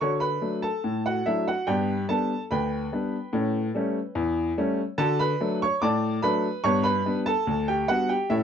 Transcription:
0.01 D3 F#4 C#5 C#6
0.20 B4 B5
0.41 F#3 A3 D4
0.62 A4 A5
0.84 A2
1.06 F#4 F#5
1.26 F#3 A3 D4 E4 E5
1.48 F#4 F#5
1.67 G2 B3 G4 D5 G5
2.09 G3 B3 D4 A4 A5
2.51 D2 B4 G5 B5
2.92 G3 B3 D4
3.33 A2 C#4
3.75 G3 A3 C#4
4.15 E2
4.58 G3 A3 C#4
4.98 D3 F#4 A4 A5
5.19 B4 B5
5.40 F#3 A3 D4
5.62 C#5 C#6
5.82 A2 D5 A5 D6
6.23 F#3 A3 D4 B4 B5
6.64 G2 B3 C#5 C#6
6.84 B4 B5
7.05 G3 B3 D4
7.26 A4 A5
7.47 D2
7.68 G4 G5
7.88 G3 B3 D4 F#4 F#5
8.09 G4 G5
8.30 A2 C#4 E4 C#5 E5

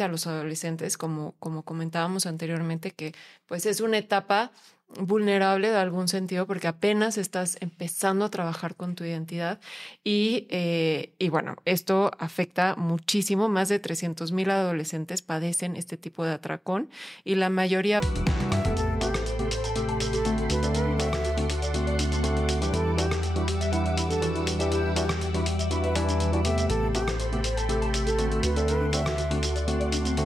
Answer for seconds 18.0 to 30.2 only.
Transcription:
Already playing: E3 G3 D4 F#4 F#5 D6 E6
18.02 kick, open hi-hat
18.15 E1, closed hi-hat
18.26 E3 G3 D4 F#4, kick, snare, closed hi-hat, high tom
18.40 closed hi-hat, high tom, high conga
18.51 G2 E5, cross-stick, open hi-hat
18.64 E1 C3 A3 B3 A4, closed hi-hat, mid tom
18.76 A1 A4 G5 B5 C6, closed hi-hat, shaker
18.90 A4
19.00 C3 A3 B3 G4 A5, open hi-hat, shaker
19.14 C5, cross-stick, closed hi-hat, shaker
19.26 C5, closed hi-hat, shaker
19.39 C3 A3 B3 G4 A4, closed hi-hat
19.51 C5, open hi-hat, shaker
19.64 A5, closed hi-hat, shaker
19.75 C3 A3 G4 A4, closed hi-hat, shaker
19.89 A5, closed hi-hat
20.00 A4, open hi-hat, shaker
20.13 G4 A4, closed hi-hat, shaker
20.25 D3 A3 C4 F#4, closed hi-hat, shaker
20.38 A4, closed hi-hat
20.50 D2 F#4 B4 F#5 D6, open hi-hat, shaker
20.62 D3 A3 C4 A4 D5, closed hi-hat, shaker
20.74 D4 B4, closed hi-hat, shaker
20.87 D4
20.99 D3 A3 C4 F#4 D5 E5, open hi-hat, shaker
21.12 F#4, cross-stick, closed hi-hat, shaker
21.24 F#4, closed hi-hat, shaker
21.37 D3 A3 C4 D4 F#4, open hi-hat
21.49 F#4, open hi-hat, shaker
21.62 D5, closed hi-hat, shaker
21.74 D3 A3 C4 D4 F#4, closed hi-hat, shaker
21.87 D5, closed hi-hat
21.98 D4, open hi-hat, shaker
22.11 C4, closed hi-hat, shaker
22.23 D3 A3 C4 F#4, closed hi-hat, shaker
22.36 D4, closed hi-hat
22.48 F#4, open hi-hat, shaker
22.61 E3 G3 D4 G4 D5, closed hi-hat, shaker
22.73 E2 G3 E4 A4 F#5 E6, closed hi-hat, shaker
22.86 E4
22.97 E3 G3 D4 F#4 G4 E5, open hi-hat, shaker
23.10 G4, cross-stick, closed hi-hat, shaker
23.23 G4, closed hi-hat, shaker
23.35 E3 G3 D4 E4 F#4, closed hi-hat
23.47 G4, open hi-hat, shaker
23.61 E5, closed hi-hat, shaker
23.72 E3 G3 D4 E4 F#5, closed hi-hat, shaker
23.85 E5, closed hi-hat
23.97 E4, open hi-hat, shaker
24.09 D4 A4, closed hi-hat, shaker
24.21 E3 G3 D4 F#4, closed hi-hat, shaker
24.35 E4, closed hi-hat
24.46 A4, open hi-hat, shaker
24.59 E3 G3 D4 G4 E5, closed hi-hat, shaker
24.71 E4 G4, closed hi-hat, shaker
24.84 E4
24.96 E3 G3 D4 F#4 G4 E5, open hi-hat, shaker
25.09 G4, cross-stick, closed hi-hat, shaker
25.21 G4, closed hi-hat, shaker
25.34 E3 G3 D4 E4 F#4, open hi-hat
25.46 G4, open hi-hat, shaker
25.59 E5, closed hi-hat, shaker
25.70 E3 G3 D4 E4 F#4, closed hi-hat, shaker
25.83 B4 E5, closed hi-hat
25.95 E3 G3 D4 E4, open hi-hat, shaker
26.09 D4, closed hi-hat, shaker
26.20 E3, closed hi-hat, shaker
26.32 E3 G3 D4 E4 F#4, closed hi-hat
26.45 C3 A3 B3 G4 A4 E5, open hi-hat, shaker
26.58 E5, closed hi-hat, shaker
26.69 A1 A4 G5 B5 C6, closed hi-hat, shaker
26.83 A4
26.94 C3 A3 B3 G4 A5, open hi-hat, shaker
27.08 C5, cross-stick, closed hi-hat, shaker
27.19 C5, closed hi-hat, shaker
27.32 C3 A3 B3 G4 A4, closed hi-hat
27.44 C5, open hi-hat, shaker
27.57 A5, closed hi-hat, shaker
27.69 C3 A3 G4 A4, closed hi-hat, shaker
27.82 A5, closed hi-hat
27.93 A4, open hi-hat, shaker
28.06 G4 A4, closed hi-hat, shaker
28.18 D3 A3 C4 F#4, closed hi-hat, shaker
28.31 A4, closed hi-hat
28.43 D2 F#4 B4 F#5 D6, open hi-hat, shaker
28.56 D3 A3 C4 A4 D5, closed hi-hat, shaker
28.68 D4 B4, closed hi-hat, shaker
28.81 D4
28.92 D3 A3 C4 F#4 D5 E5, open hi-hat, shaker
29.06 F#4, cross-stick, closed hi-hat, shaker
29.18 F#4, closed hi-hat, shaker
29.30 D3 A3 C4 D4 F#4, open hi-hat
29.42 F#4, open hi-hat, shaker
29.55 D5, closed hi-hat, shaker
29.67 D3 A3 C4 D4 F#4, closed hi-hat, shaker
29.80 D5, closed hi-hat
29.92 D4, open hi-hat, shaker
30.05 C4, closed hi-hat, shaker
30.17 D3 A3 C4 F#4, closed hi-hat, shaker

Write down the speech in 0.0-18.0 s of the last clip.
a los adolescentes, como, como comentábamos anteriormente, que pues es una etapa vulnerable de algún sentido porque apenas estás empezando a trabajar con tu identidad y, eh, y bueno, esto afecta muchísimo. Más de 300 mil adolescentes padecen este tipo de atracón y la mayoría